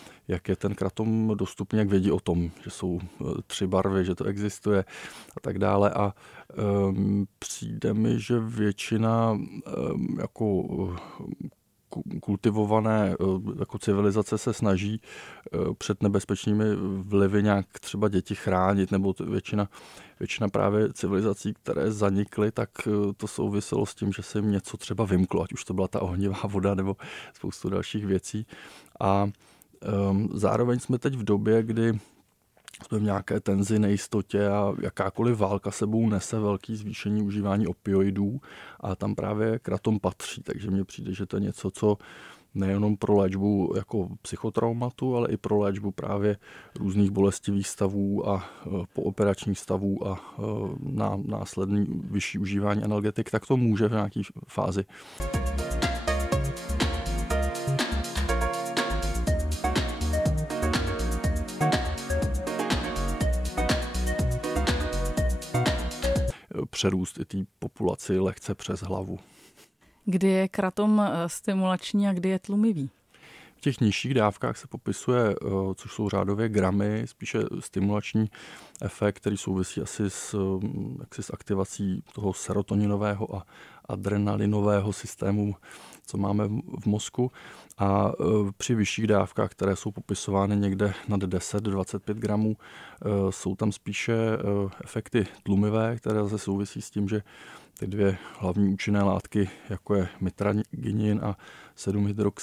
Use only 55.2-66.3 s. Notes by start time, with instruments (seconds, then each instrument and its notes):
Already playing: supersaw synth C#3 A#3 F4, synth pluck C#5
55.22 shaker
55.34 analog synth bass C#2, supersaw synth F3 A#3, grand piano F4 A#4 C#5, kick, closed hi-hat, shaker
55.46 shaker
55.58 grand piano F4 A#4 D#5, open hi-hat, shaker
55.71 analog synth bass A#1, shaker
55.83 synth pluck F5, kick, snare, clap, closed hi-hat, shaker
55.95 shaker
56.07 analog synth bass C#2, grand piano F4 A#4 C#5, synth pluck D#5, open hi-hat, shaker
56.20 shaker
56.32 analog synth bass C#3, synth pluck C#5, kick, closed hi-hat, shaker
56.44 shaker
56.57 open hi-hat, shaker
56.69 analog synth bass C#2, shaker
56.80 analog synth bass D#2, grand piano F4 A#4 C#5, kick, snare, clap, closed hi-hat, shaker
56.94 shaker
57.06 analog synth bass G#1, open hi-hat, shaker
57.18 shaker
57.30 analog synth bass C#2, grand piano F4 A#4 D#5, closed hi-hat, shaker
57.43 shaker
57.55 open hi-hat, shaker
57.67 analog synth bass C#3, shaker
57.79 snare, clap, closed hi-hat, shaker
57.92 analog synth bass C#2, shaker
58.04 open hi-hat, shaker
58.16 analog synth bass C#2, clap, shaker
58.29 analog synth bass A#1, grand piano F4 A#4 C#5, closed hi-hat, shaker
58.41 grand piano F4 A#4 C#5, shaker
58.53 open hi-hat, shaker
58.66 shaker
58.77 grand piano F4 A#4 C#5, snare, clap, closed hi-hat, shaker
58.90 analog synth bass G#1, shaker
59.03 analog synth bass G#1, open hi-hat, shaker
59.15 analog synth bass A#1, shaker
59.27 analog synth bass D#2, supersaw synth C#3 F#3 A#3 D#4, digital synth lead D#5, kick, closed hi-hat, shaker
59.39 shaker
59.52 open hi-hat, shaker
59.64 analog synth bass C#2, grand piano A#3 D#4 F#4 C#5, digital synth lead F#5, shaker
59.76 digital synth lead D#5, kick, snare, clap, closed hi-hat, shaker
59.88 shaker
60.01 analog synth bass D#2, open hi-hat, shaker
60.13 digital synth lead D#5, shaker
60.25 analog synth bass D#3, kick, closed hi-hat, shaker
60.38 shaker
60.50 grand piano A#3 D#4 F#4 D#5, open hi-hat, shaker
60.62 analog synth bass D#2, grand piano A#3 D#4 F#4 C#5, shaker
60.74 analog synth bass F#2, digital synth lead A#4, kick, snare, clap, closed hi-hat, shaker
60.87 grand piano A#3 D#4 F#4 C#5, shaker
60.99 analog synth bass A#1, open hi-hat, shaker
61.12 shaker
61.24 analog synth bass D#2, digital synth lead D#5, kick, closed hi-hat, shaker
61.36 shaker
61.48 open hi-hat, shaker
61.61 analog synth bass D#3, grand piano A#3 D#4 F#4 C#5, digital synth lead F#5, shaker
61.73 digital synth lead D#5, kick, snare, clap, closed hi-hat, shaker
61.85 analog synth bass D#2, shaker
61.98 open hi-hat, shaker
62.10 analog synth bass D#2, digital synth lead C#5, shaker
62.22 analog synth bass C#2, kick, closed hi-hat, shaker
62.35 shaker
62.47 grand piano A#3 D#4 F#4 D#5, open hi-hat, shaker
62.59 grand piano A#3 D#4 F#4 G#4, shaker
62.71 analog synth bass A#1, kick, snare, clap, closed hi-hat, shaker
62.84 grand piano A#3 D#4 F#4 C#5, shaker
62.96 analog synth bass F#1, open hi-hat, shaker
63.08 shaker
63.21 analog synth bass B1, supersaw synth D#3 B3 F#4, digital synth lead D#5, kick, closed hi-hat, shaker
63.33 shaker
63.45 open hi-hat, shaker
63.57 analog synth bass A#1, grand piano B3 D#4 F#4 D#5, digital synth lead F#5, shaker
63.69 digital synth lead D#5, kick, snare, clap, closed hi-hat, shaker
63.82 shaker
63.94 analog synth bass B1, open hi-hat, shaker
64.07 digital synth lead D#5, shaker
64.19 analog synth bass B2, kick, closed hi-hat, shaker
64.31 shaker
64.43 grand piano B3 D#4 F#4 D#5, open hi-hat, shaker
64.56 analog synth bass C#2, grand piano B3 D#4 F#4 F5, shaker
64.67 analog synth bass D#2, digital synth lead B4, kick, snare, clap, closed hi-hat, shaker
64.80 grand piano B3 D#4 F#4 D#5, shaker
64.93 analog synth bass F#1, open hi-hat, shaker
65.05 shaker
65.17 analog synth bass B1, digital synth lead D#5, kick, closed hi-hat, shaker
65.30 shaker
65.42 open hi-hat, shaker
65.54 analog synth bass B2, grand piano B3 D#4 F#4 F5, digital synth lead F#5, shaker
65.66 digital synth lead D#5, kick, snare, clap, closed hi-hat, shaker
65.79 analog synth bass B1, shaker
65.91 open hi-hat, shaker
66.03 analog synth bass B1, digital synth lead C#5, clap, shaker
66.16 kick, closed hi-hat, shaker